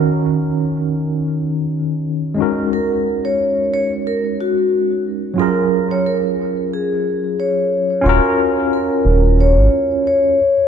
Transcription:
X:1
M:4/4
L:1/16
Q:"Swing 16ths" 1/4=90
K:Ebm
V:1 name="Vibraphone"
z16 | B3 d3 d2 B2 G4 z2 | B3 d B4 A4 d4 | B4 B4 d4 d4 |]
V:2 name="Tine electric piano"
[E,DEGB]12- [E,DEGB]2 [A,DEGB]2- | [A,DEGB]16 | [G,DFAB]16 | [DFGB]8- [DFGB]2 z6 |]
V:3 name="Analog synth bass" clef=bass
z16 | z16 | z16 | E,,, z4 z E,,,3 A,,, z6 |]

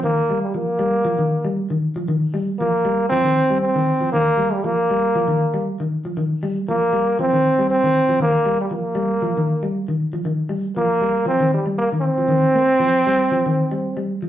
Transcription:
X:1
M:4/4
L:1/16
Q:"Swing 16ths" 1/4=118
K:Cm
V:1 name="Trombone"
B,3 G, B,8 z4 | z4 B,4 C4 C4 | B,3 G, B,8 z4 | z4 B,4 C4 C4 |
B,3 G, B,8 z4 | z4 B,4 C2 G,2 B,2 C2- | C12- C2 z2 |]
V:2 name="Clean electric guitar" clef=bass
E,2 G,2 F,2 G,2 F, E,2 G,2 E,2 F, | E,2 G,2 F,2 G,2 F, E,2 G,2 E,2 F, | E,2 G,2 F,2 G,2 F, E,2 G,2 E,2 F, | E,2 G,2 F,2 G,2 F, E,2 G,2 E,2 F, |
E,2 G,2 F,2 G,2 F, E,2 G,2 E,2 F, | E,2 G,2 F,2 G,2 F, E,2 G,2 E,2 F, | E,2 B,2 F,2 G,2 F, E,2 G,2 G,2 F, |]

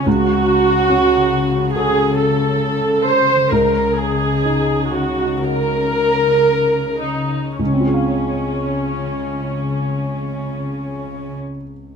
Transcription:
X:1
M:4/4
L:1/16
Q:1/4=60
K:Db
V:1 name="Viola section"
G8 A2 =A4 c2 | B2 A4 G2 B6 E2 | D16 |]
V:2 name="Grand piano"
D,,4 D4 [G=A]8 | D,,4 E4 [GB]8 | [D,,D,CFAf]16 |]
V:3 name="Cello section" clef=bass
D,16 | D,12- D,3 z | D,16 |]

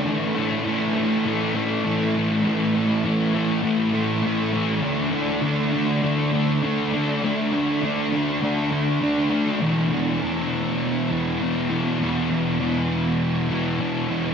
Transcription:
X:1
M:4/4
L:1/8
Q:1/4=100
K:Emix
V:1 name="Distorted electric guitar" clef=bass
[A,,E,A,] [E,A,] [A,,E,A,] [E,A,] [A,,E,A,] [E,A,] [A,,E,A,] [E,A,] | [A,,E,A,] [E,A,] [A,,E,A,] [E,A,] [A,,E,A,] [E,A,] [A,,E,A,] [E,A,] | [D,A,D] [A,D] [D,A,D] [A,D] [D,A,D] [A,D] [D,A,D] [A,D] | [D,A,D] [A,D] [D,A,D] [A,D] [D,A,D] [A,D] [D,A,D] [A,D] |
[E,,B,,E,] [B,,E,] [E,,B,,E,]3 [B,,E,] [E,,B,,E,] [B,,E,] | [E,,B,,E,] [B,,E,] [E,,B,,E,]3 [B,,E,] [E,,B,,E,] [B,,E,] |]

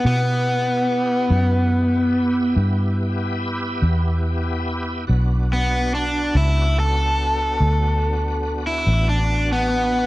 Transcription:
X:1
M:12/8
L:1/16
Q:3/8=48
K:Bm
V:1 name="Tonewheel organ"
[B,EG]24 | [B,DF]24 |]
V:2 name="Overdriven electric guitar"
B,12 z12 | z2 B,2 D2 E2 A8- A E2 D2 B,3 |]
V:3 name="Fingered electric bass" clef=bass
B,,6 F,,6 G,,6 E,,6 | B,,,6 C,,6 D,,6 A,,,6 |]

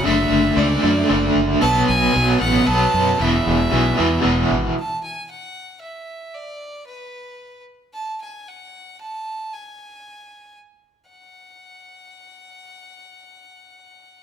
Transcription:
X:1
M:3/4
L:1/8
Q:1/4=114
K:Emix
V:1 name="Violin"
e2 d3 z | a g2 f a2 | e4- e z | a g f2 e2 |
d2 B3 z | a g f2 a2 | g4 z2 | f6- |
f6 |]
V:2 name="Overdriven electric guitar" clef=bass
[D,A,D]2 [D,A,D] [D,A,D] [D,A,D]2 | [B,,F,B,]2 [B,,F,B,] [B,,F,B,] [B,,F,B,]2 | [E,,B,,E,]2 [E,,B,,E,] [E,,B,,E,] [E,,B,,E,]2 | z6 |
z6 | z6 | z6 | z6 |
z6 |]
V:3 name="Fingered electric bass" clef=bass
F,,, F,,, C,, F,, F,,, F,,, | B,,, B,,, B,,, A,,, B,,, F,, | E,,, E,,, B,,, E,, E,,, G,,, | z6 |
z6 | z6 | z6 | z6 |
z6 |]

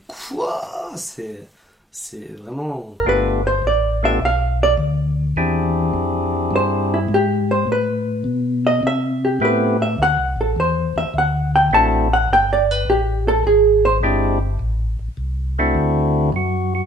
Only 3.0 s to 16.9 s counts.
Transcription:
X:1
M:4/4
L:1/8
Q:"Swing" 1/4=104
K:Ephr
V:1 name="Hollow-body jazz guitar"
B c d e f d z2 | z4 ^B E G B | B3 _e =e G B e | ^f A c e f g a f |
(3g d B G A ^G ^B z2 | z8 |]
V:2 name="Tonewheel organ"
[A,B,DFG] z2 [A,B,DFG] z4 | [^B,DEG^G]4- [B,DE=G^G] z3 | z6 [A,B,CEG] z | z6 [A,CDE^F] z |
z6 [^G,^B,DE=G] z | z3 [A,CDE^F]3 F F |]
V:3 name="Tonewheel organ" clef=bass
G,,,2 A,,,2 B,,,2 D,,2 | E,,2 F,,2 G,,2 ^G,,2 | A,,2 B,,2 C,2 A,,2 | (3D,, C,, A,,, E,, E,, D,,2 A,,,2 |
G,,,2 A,,,2 ^G,,,2 =G,,,2 | A,,, A,,, C,,2 D,,2 ^F,,2 |]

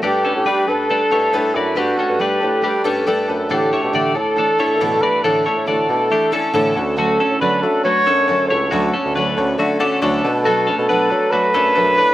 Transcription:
X:1
M:4/4
L:1/16
Q:1/4=138
K:Glyd
V:1 name="Trumpet"
G3 G3 A8 E2 | F4 G8- G2 z2 | G3 G3 A8 B2 | A4 A8- A2 z2 |
A4 B2 A2 c6 c2- | c2 z12 z2 | A3 A4- A B8 |]
V:2 name="Clean electric guitar"
[DG]2 [CA]2 [DB]4 [DA]2 [Ec]4 [Fd]2 | [DG]2 [CA]2 [DB]4 [DG]2 [CA]2 [DA]4 | [DA]2 [Ec]2 [Ad]4 [DA]2 [Ec]4 [Fd]2 | [DA]2 [Ec]2 [Ad]4 [DG]2 [CA]2 [CA]4 |
[A,F]2 [CA]2 [DB]4 [A,F]2 [CA]4 [Ec]2 | [A,F]2 [CA]2 [DB]4 [A,F]2 [CA]2 [DA]4 | [A,F]2 [CA]2 [DB]4 [A,F]2 [CA]4 [DB]2 |]
V:3 name="Upright piano"
[DGA]2 [DGB]2 [DGA]2 [DGB]2 [DGB]2 [DGA]2 [DGB]2 [DGA]2 | [DGB]2 [DGA]2 [DGA]2 [DGB]2 [DGB]2 [DGA]2 [DGA]2 [DGB]2 | [DEA]2 [DEA]2 [DEA]2 [DEA]2 [DEA]2 [DEA]2 [DEA]2 [DEA]2 | [DEA]2 [DEA]2 [DEF]2 [DEA]2 [DEA]2 [DEA]2 [DEA]2 [DFc]2- |
[DFc]2 [DFc]2 [DFc]2 [DFe]2 [DFB]2 [DFc]2 [DFc]2 [DFA]2 | [DFc]2 [DFc]2 [DFc]2 [DFc]2 [DFe]2 [DFd]2 [DFc]2 [DAB]2- | [DAB]2 [DAB]2 [DAB]2 [DAB]2 [DAd]2 [DAB]2 [DAB]2 [DAB]2 |]
V:4 name="Steel-string acoustic guitar"
[G,A,DA]2 [A,DA]2 [G,A,DA]2 [A,DA]2 [G,A,DA]2 [A,DA]2 [G,A,DA]2 [A,DA]2 | [G,A,DA]2 [A,DA]2 [G,A,DA]2 [A,DA]2 [G,A,DA]2 [A,DA]2 [G,A,DA]2 [A,DA]2 | [A,,D,E,A,DA]2 [E,A,DA]2 [A,,D,E,A,DA]2 [E,A,DA]2 [E,A,DA]2 [E,A,DA]2 [A,,D,E,A,DA]2 [E,A,DA]2 | [A,,D,E,A,DA]2 [E,A,DA]2 [A,,D,E,A,DA]2 [E,A,DA]2 [E,A,DA]2 [E,A,DA]2 [A,,D,E,A,DA]2 [A,CA]2 |
[D,F,A,CA]2 [A,CA]2 [D,F,A,CA]2 [A,CA]2 [F,A,CA]2 [A,CA]2 [D,F,A,CA]2 [A,CA]2 | [D,F,A,CA]2 [A,CA]2 [D,F,A,CA]2 [A,CA]2 [F,A,CA]2 [A,CA]2 [D,F,A,CA]2 [A,DA]2 | [B,,F,A,DA]2 [A,DA]2 [B,,F,A,DA]2 [A,DA]2 [F,A,DA]2 [A,DA]2 [B,,F,A,DA]2 [A,DA]2 |]
V:5 name="Bassoon" clef=bass
G,,3 A,, G,2 G,,4 G,,2 A,,2 F,,2 | G,,2 z G,,3 A,,2 G,2 G,,2 G,,2 F,,2 | A,,3 B,, A,2 A,,4 A,,2 B,,2 G,,2 | A,,2 z A,,3 B,,2 A,2 z2 A,,2 D,,2- |
D,,3 A,, D,2 F,4 F,,2 F,,2 C,,2 | D,,2 z D,,3 D,,2 D,2 D,2 D,,2 B,,2- | B,,3 B,, B,2 F,4 F,,2 F,,2 A,,2 |]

